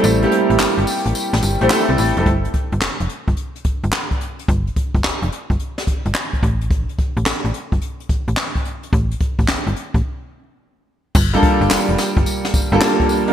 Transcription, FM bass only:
X:1
M:4/4
L:1/16
Q:"Swing 16ths" 1/4=108
K:Aphr
V:1 name="FM bass" clef=bass
A,,,2 z A,,, z G,,, z A,,, z A,,, G,,, A,,, z C,, A,,, F,,, | G,,,2 z G,,, F,,, F,,, z G,,, z2 G,,, G,,, z4 | G,,,2 z G,,, F,,, F,,, z G,,, z2 G,,, G,,, z2 A,,,2- | A,,,2 z A,,, A,,, A,,, z G,,, z2 A,,, A,,, z4 |
A,,,2 z A,,, G,,, G,,, z A,,, z8 | G,,,2 z G,,, F,,, F,,, z G,,, z2 G,,, G,,, z4 |]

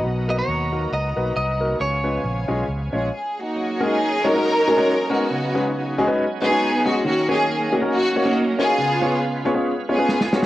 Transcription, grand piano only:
X:1
M:4/4
L:1/16
Q:"Swing" 1/4=138
K:F#
V:1 name="Grand piano"
z2 [A,DFB] z3 [A,DFA] z3 [A,DFB] z3 [A,DFA] z | z2 [G,CEB] z3 [G,CEG] z3 [G,CEc] z4 z | z2 [G,CDFA] z3 [G,CDFc] [G,CDFA] z2 [G,CDFG] [G,CDFc] z2 [G,CDFA] z | z2 [G,CDFB] z3 [G,CDFG] [G,CDFB] z2 [G,CDFB] [G,CDFc] z2 [G,CDFG] z |
z2 [A,CDFc] z3 [A,CDFG] [A,CDFA] z2 [A,CDFc] [A,CDFc] z2 [A,CDFc] z | z2 [B,CEGc] z3 [B,CEGc] [B,CEGc] z2 [B,CEGc] [B,CEGB] z2 [B,CEGc] z |]
V:2 name="Grand piano" clef=bass
B,,6 z8 z2 | C,6 z8 z2 | z16 | C,6 z8 z2 |
D,6 z8 z2 | C,6 z8 z2 |]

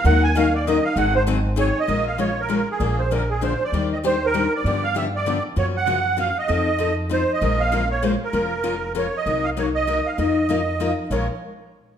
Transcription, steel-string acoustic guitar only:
X:1
M:3/4
L:1/8
Q:"Swing" 1/4=195
K:Abmix
V:1 name="Steel-string acoustic guitar"
[E,G,DEB] z [E,G,DEB] z [E,G,DEB] z | [E,G,CEA] z [E,G,CEA] z [E,G,CEA] z | [K:Bbm] [F,A,DFB] z [F,A,DFB] z [F,A,DFB] z | [=D,F,B,=DA] z [D,F,B,DA] z [D,F,B,DA] z |
[E,=G,B,=D=G] z [E,G,B,DG] z [E,G,B,DG] z | [=D,F,=B,=D=G] z [D,F,B,DG] z [D,F,B,DG] z | [D,F,B,DG] z [D,F,B,DG] z [D,F,B,DG] z | [F,CE=A] z [F,CEA] z [F,CEA] z |
[F,A,DFB] z [F,A,DFB] z [F,A,DFB] z | [F,A,DFB] z [F,A,DFB] z [F,A,DFB] z | [C,G,B,EB] z [C,G,B,EB] z [C,G,B,EB] z | [F,B,EFB] z [F,B,EFB] z [F,B,EFB] z |
[B,,F,A,DFB] z4 z |]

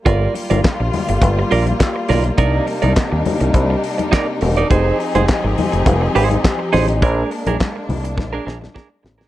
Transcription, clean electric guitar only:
X:1
M:4/4
L:1/16
Q:1/4=103
K:Gphr
V:1 name="Clean electric guitar"
[FBd]2 z [FBd] z6 [FBd] z3 [FBd] z | [EBd]2 z [EBd] z8 [EBd] z2 [EBd] | [EAc]2 z [EAc] z6 [EAc] z3 [EAc] z | [DAB]2 z [DAB] z4 z [DAB] [DAB] z [DAB] z2 [DAB] |]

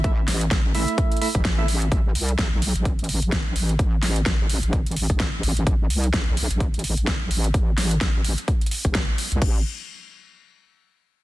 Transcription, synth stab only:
X:1
M:4/4
L:1/16
Q:"Swing 16ths" 1/4=128
K:Am
V:1 name="Synth stab"
[A,Ee] z4 z [A,Ee]4 [A,Ee] z2 [A,Ee] z2 | z16 | z16 | z16 |
z16 | z16 |]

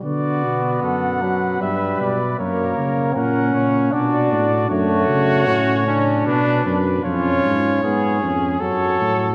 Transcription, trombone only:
X:1
M:3/4
L:1/8
Q:1/4=77
K:Bm
V:1 name="Trombone"
B,3 F, G,2 | ^A,2 C2 D2 | A,2 C D2 z | C2 B, C F,2 |]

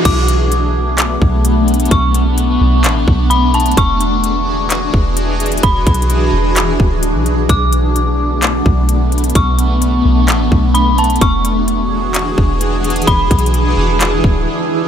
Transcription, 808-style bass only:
X:1
M:4/4
L:1/16
Q:1/4=129
K:Bdor
V:1 name="808-style bass" clef=bass
B,,,8- B,,,2 B,,,6 | B,,,6 B,,,2 A,,,2 B,,,6 | E,,,8- E,,,2 E,,,6 | E,,,2 B,,,4 E,,,4 D,,,3 B,,,3 |
B,,,8- B,,,2 B,,,6 | B,,,6 B,,,2 A,,,2 B,,,6 | E,,,8- E,,,2 E,,,6 | E,,,2 B,,,4 E,,,4 D,,,2 z4 |]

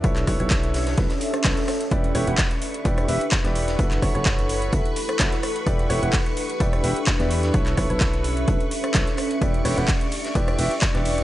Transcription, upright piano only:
X:1
M:4/4
L:1/16
Q:"Swing 16ths" 1/4=128
K:Edor
V:1 name="Upright piano"
[EABc]2 [EABc] [EABc]4- [EABc] [EABe] z3 [EABc] z3 | [EGBd]2 [EGBc] [EGBf] z4 [EGBd]2 [EGBe] z2 [EGBd]3 | [EFAB]2 [EFAc] [EFAc]4- [EFAc] [EFAe] z3 [EFAc] z3 | [EGBd]2 [EGBc] [EGBf] z4 [EGBd]2 [EGBe] z2 [EGBd]3 |
[EABc]2 [EABc] [EABc]4- [EABc] [EABe] z3 [EABc] z3 | [EGBd]2 [EGBc] [EGBf] z4 [EGBd]2 [EGBe] z2 [EGBd]3 |]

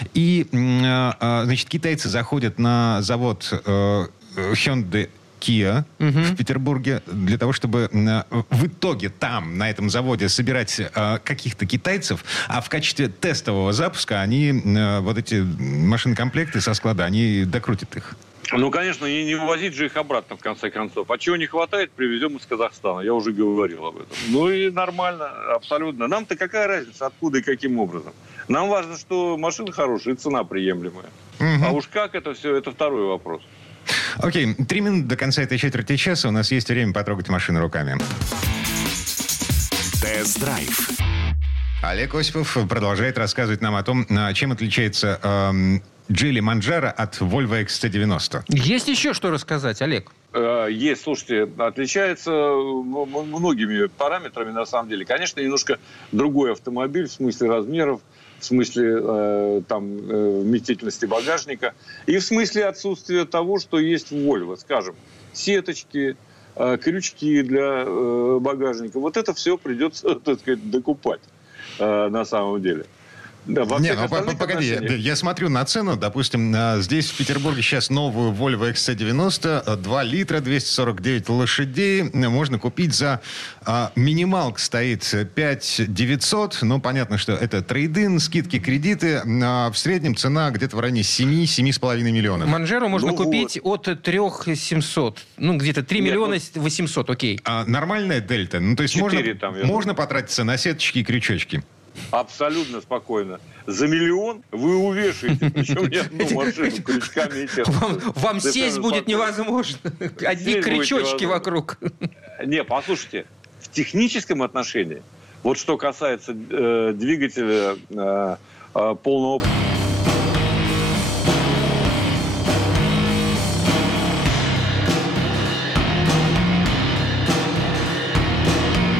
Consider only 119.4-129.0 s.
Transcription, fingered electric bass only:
X:1
M:4/4
L:1/8
Q:1/4=100
K:Cm
V:1 name="Fingered electric bass" clef=bass
C,,, C,,, C,,, A,,,2 C,,, _D,,,2 | C,,, C,,, C,,, A,,,2 C,,, _D,,,2 | C,,, C,,, z C,,, z E,,,2 B,,, | C,,, C,,, z C,,, z E,,,2 B,,, |]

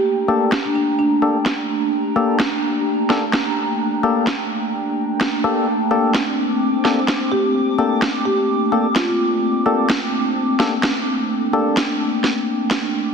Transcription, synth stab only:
X:1
M:4/4
L:1/8
Q:"Swing 16ths" 1/4=128
K:Gm
V:1 name="Synth stab"
z [B,DGA] z3 [B,DGA] z2 | z [B,DGA] z3 [B,DGA] z2 | z [B,DGA] z4 z [B,DGA] | z [B,DGA] z3 [B,DGA] z2 |
z [B,DGA] z3 [B,DGA] z2 | z [B,DGA] z3 [B,DGA] z2 | z [B,DGA] z6 |]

